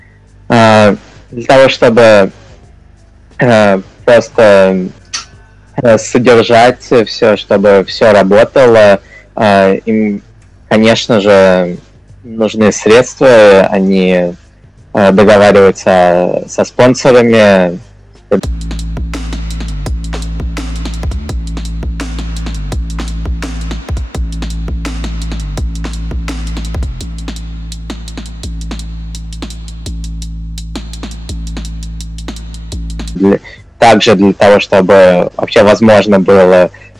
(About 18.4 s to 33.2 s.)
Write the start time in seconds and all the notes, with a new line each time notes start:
18.43 A1, kick, closed hi-hat
18.61 closed hi-hat
18.71 snare
18.79 closed hi-hat
18.97 A1, kick
19.15 snare, closed hi-hat
19.33 snare, closed hi-hat
19.51 closed hi-hat
19.60 snare
19.68 G1, closed hi-hat
19.86 A1, kick, closed hi-hat
20.04 closed hi-hat
20.14 snare
20.22 closed hi-hat
20.40 A1, kick
20.58 snare, closed hi-hat
20.76 closed hi-hat
20.85 snare
20.94 closed hi-hat
21.03 E1, kick
21.11 D2, kick, closed hi-hat
21.29 A1, kick, closed hi-hat
21.47 closed hi-hat
21.57 snare
21.65 closed hi-hat
21.83 A1, kick
22.01 snare, closed hi-hat
22.19 snare, closed hi-hat
22.37 closed hi-hat
22.46 snare
22.54 G1, closed hi-hat
22.72 A1, kick, closed hi-hat
22.90 closed hi-hat
23.00 snare
23.08 closed hi-hat
23.25 A1, kick
23.43 snare, closed hi-hat
23.61 closed hi-hat
23.71 snare
23.89 kick
23.97 kick, closed hi-hat
24.15 A1, kick, closed hi-hat
24.32 closed hi-hat
24.42 snare
24.50 closed hi-hat
24.68 A1, kick
24.86 snare, closed hi-hat
25.04 snare, closed hi-hat
25.22 closed hi-hat
25.32 snare
25.40 G1, closed hi-hat
25.57 A1, kick, closed hi-hat
25.75 closed hi-hat
25.85 snare
25.93 closed hi-hat
26.11 A1, kick
26.29 snare, closed hi-hat
26.47 closed hi-hat
26.57 snare
26.65 closed hi-hat
26.74 kick
26.82 E1, kick, closed hi-hat
27.01 A1, closed hi-hat
27.18 closed hi-hat
27.28 snare
27.36 closed hi-hat
27.72 closed hi-hat
27.90 snare, closed hi-hat
28.08 closed hi-hat
28.17 snare
28.26 closed hi-hat
28.43 A1, closed hi-hat
28.61 closed hi-hat
28.71 snare
28.79 closed hi-hat
29.15 closed hi-hat
29.33 closed hi-hat
29.42 snare
29.50 closed hi-hat
29.68 closed hi-hat
29.86 A1, closed hi-hat
30.04 closed hi-hat
30.22 closed hi-hat
30.58 closed hi-hat
30.75 snare, closed hi-hat
30.93 closed hi-hat
31.03 snare
31.11 closed hi-hat
31.29 A1, closed hi-hat
31.47 closed hi-hat
31.57 snare
31.65 closed hi-hat
31.83 closed hi-hat
32.01 closed hi-hat
32.18 closed hi-hat
32.28 snare
32.36 closed hi-hat
32.54 closed hi-hat
32.72 A1, closed hi-hat
32.90 closed hi-hat
32.99 snare
33.08 closed hi-hat